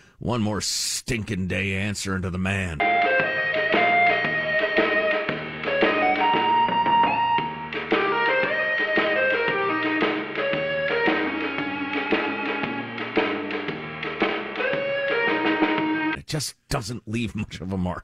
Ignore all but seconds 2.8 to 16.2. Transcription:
Already playing: G1 F5
3.02 snare, ride
3.06 C5
3.20 G#1, kick, ride
3.24 D#5
3.54 snare, ride
3.72 A#1, snare, ride
3.76 F5
4.06 D#5, snare, ride
4.24 D#2, kick, ride
4.58 muted fingered electric bass stroke, snare, ride
4.77 F#2, snare, ride
5.11 muted fingered electric bass stroke, snare, ride
5.29 D#2, kick, snare, ride
5.63 snare, ride
5.68 C#5
5.81 G2, snare, ride
5.85 D#5
6.02 F#5
6.15 snare, ride
6.21 A#5
6.34 A#2, kick, snare
6.68 A#5, high tom
6.86 F2, mid tom
6.90 A#5
7.03 mid tom
7.08 A#5
7.38 D#2, kick, ride
7.72 snare, ride
7.91 C#2, snare, ride
7.95 G4
8.12 A#4
8.26 C5, snare, ride
8.43 C2 D#5, kick, ride
8.78 snare, ride
8.96 G1, snare, ride
9.16 C5
9.30 A#4, snare, ride
9.48 A#1, kick, ride
9.52 G4
9.69 D#4
9.83 snare, ride
10.00 C#2, snare, ride
10.35 C#5, snare, ride
10.53 D#2, kick, snare, ride
10.88 A#4, snare, ride
11.05 F2, snare, ride
11.10 D#4
11.27 C#4
11.40 snare, ride
11.58 G2, kick, ride
11.93 snare, ride
12.10 G#2, snare, ride
12.45 snare, ride
12.63 A#2, kick, ride
12.98 snare, ride
13.16 G2, snare, ride
13.50 snare, ride
13.68 D#2, kick, ride
14.03 snare, ride
14.20 C2, snare, ride
14.55 snare, ride
14.60 C#5
14.73 C#2, kick, ride
15.08 A#4, snare, ride
15.26 A#1 D#4, snare
15.45 D#4, snare
15.60 muted fingered electric bass stroke, snare
15.78 G#1, kick, ride

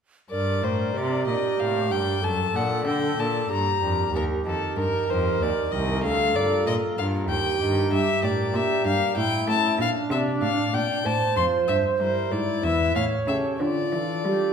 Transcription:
0.30 G2 A#4 D5
0.62 A2 D4 A#4 C5 D5
0.94 C3 G4 D5
1.26 A#2 D4 A#4 D5 D#5
1.59 A2 F5
1.90 G2 D4 A#4 D5 G5
2.22 F#2 A4 A5
2.54 A#2 D4 A4 D5 F#5
2.86 D3 G5
3.18 A#2 D4 A4 D5 A5
3.50 G2 G4 A#5
3.81 F2 D4 G4 A#4
4.12 D#2 G4 A#4
4.45 F2 D#4 G4 A4 A#4
4.76 G2 A#4
5.08 F2 D#4 G4 A#4 C5
5.40 D#2 D5
5.72 C2 D#4 G4 A#4 D#5
6.01 D2 A4 F5
6.34 G2 F4 A#4 D5
6.66 A#2 D#5
6.97 G2 F4 A#4 F5
7.29 D#2 G4 G5
7.61 G2 D#4 G4 A#4
7.91 G2 G4 E5
8.23 A2 D4 G4 A#4 D5
8.54 A#2 G4 E5
8.85 G2 D4 G4 A#4 F5
9.16 A2 E4 G5
9.48 A3 C#4 E4 A4 A5
9.79 A#2 D4 F5
10.10 C3 D4 D5 E5
10.41 A2 F5
10.73 A#2 D4 D5 G5
11.05 A2 C5 A5
11.37 F2 F4 C5 C6
11.68 G2 E5
11.99 G3 E4 A#4 C5
12.31 G#2 E4 D5
12.63 E2 B3 E4 B4 E5
12.95 A2 C#5 F5
13.27 C#3 C#4 G4 A4 E5
13.60 D3 F4 D5
13.92 E3 D4 F4 A4
14.25 G3 G4

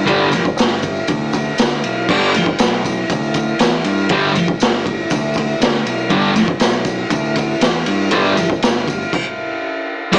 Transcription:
0.06 G1 G2 D3 G3, kick, ride, tambourine
0.32 snare, ride, tambourine
0.45 kick, tambourine
0.56 G1, snare, ride, tambourine
0.69 tambourine
0.83 kick, ride, tambourine
0.95 tambourine
1.07 D2, kick, ride, tambourine
1.33 kick, ride, tambourine
1.45 tambourine
1.58 D2, snare, ride, tambourine
1.72 tambourine
1.84 B1, ride, tambourine
2.08 G1 G2 D3 G3, kick, crash
2.34 snare, ride, tambourine
2.46 kick
2.59 B1, snare, ride, tambourine
2.85 kick, ride, tambourine
3.09 D2, kick, ride, tambourine
3.23 tambourine
3.34 kick, ride, tambourine
3.48 tambourine
3.59 E2, snare, ride, tambourine
3.84 G2, ride, tambourine
3.99 tambourine
4.09 G1 G2 D3 G3, kick, ride
4.35 ride, tambourine
4.48 kick
4.60 G1, snare, ride, tambourine
4.86 kick, ride
5.10 D2, kick, ride, tambourine
5.23 tambourine
5.34 kick, ride, tambourine
5.49 tambourine
5.60 D2, snare, ride, tambourine
5.86 B1, ride, tambourine
5.99 tambourine
6.10 G1 G2 D3 G3, kick, ride
6.36 snare, ride, tambourine
6.48 kick
6.60 B1, snare, ride, tambourine
6.85 kick, ride, tambourine
7.10 D2, kick, ride, tambourine
7.25 tambourine
7.36 kick, ride, tambourine
7.51 tambourine
7.61 E2, snare, ride, tambourine
7.86 G2, ride, tambourine
8.02 tambourine
8.11 G1 G2 D3 G3, kick, ride
8.15 tambourine
8.26 tambourine
8.37 ride, tambourine
8.50 kick, tambourine
8.62 G1, snare, ride, tambourine
8.79 tambourine
8.88 kick, ride, tambourine
9.02 tambourine
9.13 kick, crash
10.12 G1 G2 D3 G3, kick, crash

